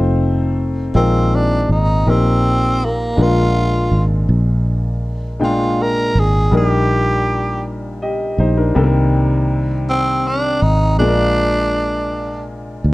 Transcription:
Already playing: F1 A3 C4 D#4 F4 C5
0.94 A#1 A#2 D#3 G#3 C4 F4 A#4
1.35 D4
1.69 G#1 D#4
2.06 A#1 A#2 C4 D#4 G4 A#4
2.85 A#3
3.16 A#1 A#2 G#3 A#3 D4 F4 A#4
3.22 F4
3.92 G#1
4.29 A#1
5.39 A#2 G#3 A#3 D4 F4 G5
5.44 F4
5.82 A#4
6.15 G#1
6.19 G#4
6.51 A#1 A#2 G3 A#3 D4 D#4 A#4
6.56 G4
8.02 G4 D#5
8.38 A#1 D#4 C5
8.57 D4 A#4
8.75 C2 C3 D#3 G3 A#3 C4 A4
8.84 A#4
9.90 C4
10.27 D4
10.62 G#1 D#4
10.98 A#1 A#2 G#3 A#3 D4 F4 G#4
11.08 A#4
12.84 D2

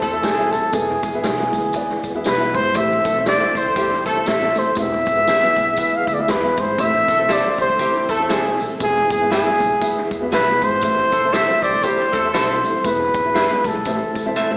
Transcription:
Already playing: E3 A3 C4 A4
0.00 E2 A3 A4, kick, closed hi-hat, tambourine
0.12 C4 E4 A4 C5 E5
0.22 B1 G#4, snare, closed hi-hat, tambourine
0.37 C4 E4 A4 C5 E5
0.51 D#1 A4, closed hi-hat, tambourine
0.72 E1 E3 G#3 B3 E4 G#4 B4 E5, kick, closed hi-hat, tambourine
0.89 snare
1.03 G#1 G#4, kick, closed hi-hat, tambourine
1.13 B3 E4 G#4 B4 E5
1.23 B1 G#4, snare, closed hi-hat, tambourine
1.39 B3 E4 G#4 B4 E5, snare
1.53 D2, kick, closed hi-hat, tambourine
1.73 B3 E4 G#4 B4 D5, kick, closed hi-hat, tambourine
1.89 muted upright bass stroke, snare
2.03 E2, kick, closed hi-hat, tambourine
2.15 B3 E4 G#4 B4 E5
2.24 B1 B4, snare, closed hi-hat, tambourine
2.39 B3 E4 G#4 B4 E5
2.54 G#1 C5, kick, closed hi-hat, tambourine
2.74 A1 A2 A3 C4 E4 A4 C5 E5, kick, closed hi-hat, tambourine
2.90 snare
3.04 B1 A3 A4, kick, closed hi-hat, tambourine
3.15 C4 E4 A4 C5 E5
3.25 C4 C5 D5, snare, closed hi-hat, tambourine
3.40 C4 E4 A4 C5 E5, snare
3.55 C2 C4 C5, kick, closed hi-hat, tambourine
3.66 D2
3.76 E2 G3 C4 E4 G4 A4 C5 E5, kick, closed hi-hat, tambourine
3.92 snare
4.06 C2 A3 A4, kick, closed hi-hat, tambourine
4.16 C4 E4 A4 C5 E5
4.26 A1 E5, snare, closed hi-hat, tambourine
4.41 C4 E4 A4 C5 E5
4.55 D#1 C5, closed hi-hat, tambourine
4.75 E1 E3 G#3 B3 E4 G#4 B4 E5, kick, closed hi-hat, tambourine
4.92 snare
5.06 G#1, kick, closed hi-hat, tambourine
5.16 B3 E4 G#4 B4 E5
5.27 snare, closed hi-hat, tambourine
5.42 B3 E4 G#4 B4 E5, muted upright bass stroke, snare
5.56 B1, kick, closed hi-hat, tambourine
5.76 B3 E4 G#4 B4 E5, kick, closed hi-hat, tambourine
5.92 F5, muted upright bass stroke
6.06 D2 E5, kick, closed hi-hat, tambourine
6.14 D5
6.18 B3 E4 G#4 B4 E5
6.28 E2 B4, snare, closed hi-hat, tambourine
6.43 B3 E4 G#4 B4 E5
6.57 G#1 C5, kick, closed hi-hat, tambourine
6.77 A1 A2 E3 A3 C4 E4 A4 C5 E5, kick, closed hi-hat, tambourine
6.93 snare
7.08 B1 A3 A4, kick, closed hi-hat, tambourine
7.18 C4 E4 A4 C5 E5
7.29 C4 A4 C5 D5 E5, snare, closed hi-hat, tambourine
7.44 C4 E4 A4 C5 E5, snare
7.58 C2 C4 C5, kick, closed hi-hat, tambourine
7.69 D2
7.79 G3 C4 E4 G4 A4 C5 E5, kick, closed hi-hat, tambourine
7.94 muted upright bass stroke, snare
8.08 E2 A3 A4, kick, closed hi-hat, tambourine
8.20 C4 E4 A4 C5 E5
8.29 B1 G#4 A4 C5 E5, snare, closed hi-hat, tambourine
8.44 C4 E4 A4 C5 E5
8.59 D#1, open hi-hat, tambourine
8.80 E1 E3 G#3 B3 E4 G#4 B4 E5, kick, closed hi-hat, tambourine
8.96 snare
9.10 G#1 G#4, kick, closed hi-hat, tambourine
9.20 B3 E4 G#4 B4 E5
9.31 G#4 B4 E5, snare, closed hi-hat, tambourine
9.45 B3 E4 G#4 B4 E5, snare
9.60 B1, kick, closed hi-hat, tambourine
9.71 D2
9.80 B3 E4 G#4 B4 E5, kick, closed hi-hat, tambourine
9.96 muted upright bass stroke, snare
10.11 E2, kick, closed hi-hat, tambourine
10.21 B3 E4 G#4 B4 E5
10.31 B1 G#4 B4 E5, snare, closed hi-hat, tambourine
10.47 B3 E4 G#4 B4 E5
10.61 G#1 C5, kick, closed hi-hat, tambourine
10.81 A1 A2 A3 C4 E4 A4 C5 E5, kick, closed hi-hat, tambourine
10.98 snare
11.12 B1 A3 A4, kick, closed hi-hat, tambourine
11.23 C4 E4 A4 C5 E5
11.33 C4 A4 C5 E5, snare, closed hi-hat, tambourine
11.48 C4 E4 A4 C5 E5, snare
11.62 C2 C4 C5 D5, kick, closed hi-hat, tambourine
11.72 D2
11.83 G3 C4 E4 G4 A4 C5 E5, kick, closed hi-hat, tambourine
11.98 muted upright bass stroke, snare
12.13 E2 A3 A4, kick, closed hi-hat, tambourine
12.24 C4 E4 A4 C5 E5
12.33 B1 A4 C5 E5, snare, closed hi-hat, tambourine
12.49 C4 E4 A4 C5 E5
12.63 D#1, open hi-hat, tambourine
12.84 E1 E3 G#3 B3 E4 G#4 B4 E5, kick, closed hi-hat, tambourine
12.99 snare
13.14 G#1, kick, closed hi-hat, tambourine
13.24 B3 E4 G#4 B4 E5
13.35 G#4 B4 E5, snare, closed hi-hat, tambourine
13.49 B3 E4 G#4 B4 E5, snare
13.64 A1 A4, kick, closed hi-hat, tambourine
13.75 B1
13.85 A1 A2 A3 C4 E4 A4 C5 E5, kick, closed hi-hat, tambourine
14.00 F1
14.15 kick, closed hi-hat, tambourine
14.26 E1 C4 E4 A4 C5 E5
14.36 A4 C5 E5, tambourine
14.51 G#1 C4 E4 A4 C5 E5

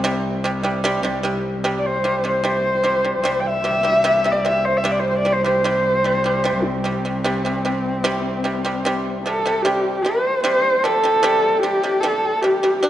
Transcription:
Already playing: C2 C4
0.04 C3 G3
0.44 C3 G3
0.63 C3 G3
0.84 C3 G3
1.03 C3 G3
1.23 C3 G3
1.64 C3 G3
1.78 D5
1.86 C5
2.04 C3 G3
2.24 C3 G3 C5
2.44 C3 G3
2.84 C3 G3
3.05 C3 G3
3.24 C2 C3 G3
3.40 G5
3.47 E5
3.64 C3 G3
3.83 C3 G3
4.04 C3 G3
4.24 C3 G3
4.32 D5
4.44 C3 G3 E5
4.65 C5
4.77 E5
4.84 C3 G3
4.91 D5
4.99 C5
5.10 C5
5.19 D5
5.25 C3 G3
5.33 C5
5.44 C3 G3 C5
5.64 C3 G3
6.04 C3 G3
6.24 C3 G3
6.44 C3 G3
6.65 C4
6.84 C3 G3
7.05 C3 G3
7.24 C3 G3
7.45 C3 G3
7.65 C3 G3
8.04 C3 G3
8.44 C3 G3
8.65 C3 G3
8.85 C3 G3
9.24 C3 G3 A4
9.46 C3 G3
9.62 C3 G3 G4
10.03 C3 G3 C5
10.43 C3 G3 C5
10.84 C3 G3 A4
11.04 C3 G3
11.23 C3 G3
11.62 C3 G3 G4
11.83 C3 G3
12.01 C3 G3 A4
12.42 C3 G3 G4
12.63 C3 G3
12.82 G3 D4 G4

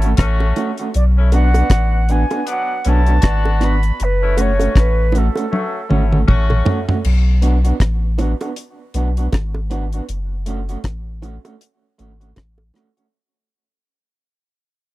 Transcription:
Already playing: G#1 C#4 A5
0.02 A3 C#4 F#4, closed hi-hat
0.17 A1 A3 C#4 F#4, kick, cross-stick, closed hi-hat
0.40 high bongo
0.56 A3 C#4 F#4, closed hi-hat, low bongo
0.78 A3 C#4 F#4, closed hi-hat
0.94 B1 D5, closed hi-hat
1.17 A3 C#4 E4
1.32 B3 D4 F#4 F#5, closed hi-hat, high bongo
1.54 B3 D4 F#4, closed hi-hat, high bongo
1.70 A1, kick, cross-stick, closed hi-hat
2.09 B3 D4 F#4 G#5, closed hi-hat
2.31 B3 D4 F#4, closed hi-hat, high bongo
2.46 F#3 B3 D4 F#5, closed hi-hat
2.84 B1 A3 B3 C#4 D4 E4 F#4 A5, closed hi-hat
3.06 B3 D4 F#4, closed hi-hat
3.22 G#1 B3 D4 F#4, kick, cross-stick, closed hi-hat
3.45 high bongo
3.60 B3 D4 F#4 B5, cross-stick, closed hi-hat, low bongo
3.83 closed hi-hat
4.00 F#1 B4, closed hi-hat
4.21 A3 C#4 E4
4.37 A3 C#4 F#4, closed hi-hat, high bongo
4.41 C#5
4.59 A3 C#4 F#4, closed hi-hat, high bongo
4.76 A1 B4, kick, cross-stick, closed hi-hat
5.12 A3 C#4 F#4, closed hi-hat, low bongo
5.18 A4
5.36 A3 C#4 F#4, closed hi-hat, high bongo
5.51 F#3 A3 C#4, high tom
5.89 G#1 A3 C#4 E4 F#4, mid tom
6.12 A3 C#4 F#4, mid tom
6.27 A1 A3 C#4 F#4, kick, mid tom
6.50 mid tom, high bongo
6.65 A3 C#4 F#4, floor tom, low bongo
6.88 A3 C#4 F#4, floor tom
7.04 B1, crash
7.42 B3 D4 F#4, closed hi-hat
7.64 B3 D4 F#4, closed hi-hat
7.80 A1, kick, cross-stick, closed hi-hat
8.18 B3 D4 F#4, closed hi-hat, low bongo
8.41 B3 D4 F#4, closed hi-hat, high bongo
8.56 closed hi-hat
8.94 B1 B3 D4 F#4, closed hi-hat
9.17 B3 D4 F#4, closed hi-hat
9.32 G#1, kick, cross-stick, closed hi-hat, high bongo
9.55 high bongo
9.70 B3 D4 F#4, closed hi-hat, low bongo
9.92 B3 D4 F#4, closed hi-hat
10.09 F#1, closed hi-hat
10.46 A3 C#4 F#4, closed hi-hat
10.69 A3 C#4 F#4, closed hi-hat
10.84 A1, kick, cross-stick, closed hi-hat
11.22 A3 C#4 F#4, closed hi-hat, low bongo
11.45 A3 C#4 F#4, closed hi-hat, high bongo
11.61 closed hi-hat
11.98 G#1 A3 C#4 F#4, closed hi-hat
12.20 A3 C#4 F#4, closed hi-hat
12.36 A1, kick, cross-stick, closed hi-hat, high bongo
12.58 high bongo
12.74 A3 C#4 F#4, cross-stick, closed hi-hat, low bongo
12.97 A3 C#4 F#4, closed hi-hat

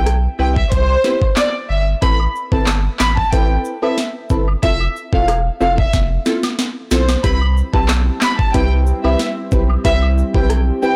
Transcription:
Already playing: B1
0.06 cross-stick, closed hi-hat
0.39 C2 C4 E4 G4 B4 G5
0.56 E5, kick
0.72 C2 C5, kick, closed hi-hat
1.04 C4 E4 G4 B4, snare
1.22 kick
1.36 D5, snare, clap, closed hi-hat
1.70 G1 E5
2.02 A1 C4 E4 A4 B4 B5, kick, closed hi-hat
2.19 high woodblock
2.36 cabasa
2.52 G1 C4 E4 A4 B4 A5, kick
2.66 cross-stick, snare, clap, closed hi-hat, high woodblock
2.99 A1 B5, snare, clap, cabasa
3.17 A5, kick
3.32 A1 C4 E4 A4 B4 G5, kick, closed hi-hat
3.65 cabasa
3.82 C4 E4 A4 B4 E5, high woodblock
3.98 snare, closed hi-hat
4.30 G1 C4 E4 A4 B4, kick, cabasa
4.48 high woodblock
4.63 F1 C4 E4 F4 A4 E5, kick, closed hi-hat
4.80 high woodblock
4.96 cabasa
5.13 E1 C4 E4 F4 A4 F5, kick
5.28 cross-stick, closed hi-hat, high woodblock
5.60 F1 C4 E4 F4 A4 F5, cabasa
5.78 E5, kick
5.93 F1, kick, snare, closed hi-hat
6.26 C4 E4 F4 A4, snare, cabasa
6.43 snare, high woodblock
6.59 snare, closed hi-hat
6.91 B1 C4 E4 F4 A4 C5, snare, cabasa
7.09 snare, high woodblock
7.24 C2 G3 C4 E4 G4 B4 B5, kick, closed hi-hat
7.41 high woodblock
7.57 cabasa
7.73 B1 C4 E4 G4 B4 A5, kick
7.88 cross-stick, snare, clap, closed hi-hat
8.21 B5, snare, clap, cabasa
8.39 A5, kick
8.54 C2 C4 E4 G4 B4 G5, kick, closed hi-hat
8.87 cabasa
9.04 C2 C4 E4 G4 B4 E5, high woodblock
9.19 snare, closed hi-hat
9.51 B1 C4 E4 G4 B4, kick, cabasa
9.70 high woodblock
9.85 C2 C4 E4 G4 B4 E5, kick, closed hi-hat
10.02 high woodblock
10.18 cabasa
10.34 B1 C4 E4 G4 B4 G5, kick
10.50 cross-stick, closed hi-hat
10.82 C4 E4 G4 B4 G5, cabasa

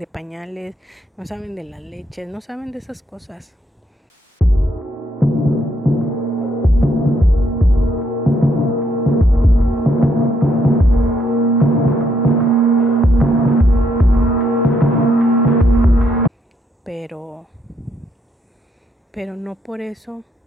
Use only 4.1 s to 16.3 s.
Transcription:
4.41 A#3 A#4, kick, ride
4.81 ride
5.21 snare, ride
5.45 snare
5.61 ride
5.86 snare
6.01 ride
6.41 open hi-hat
6.64 kick
6.81 snare, ride
7.06 snare
7.21 kick, ride
7.61 kick, ride
8.01 ride
8.26 snare
8.41 snare, ride
8.82 ride
9.06 snare
9.21 kick, ride
9.44 kick
9.61 ride
9.86 snare
10.01 snare, ride
10.24 ride
10.41 snare, ride
10.65 snare
10.80 kick, ride
11.20 ride
11.60 snare, ride
11.85 snare
12.01 ride
12.25 snare
12.40 ride
12.80 open hi-hat
13.03 kick
13.20 snare, ride
13.45 snare
13.60 kick, ride
14.00 kick, ride
14.41 ride
14.65 snare
14.81 snare, ride
15.21 ride
15.45 snare
15.61 kick, ride
15.84 kick
16.01 ride

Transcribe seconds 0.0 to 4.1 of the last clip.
de pañales, no saben de las leches, no saben de esas cosas.